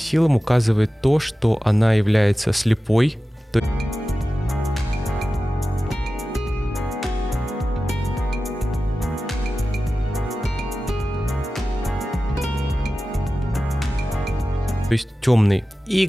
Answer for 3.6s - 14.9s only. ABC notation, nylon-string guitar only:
X:1
M:4/4
L:1/16
Q:"Swing 16ths" 1/4=106
K:F#
V:1 name="Nylon-string guitar"
A8- A2 z6 | A3 G4- G F4 z2 A2- | A8- A2 z6 | A3 G4- G F4 z3/2 B/2 A2- |
A8- A2 z6 |]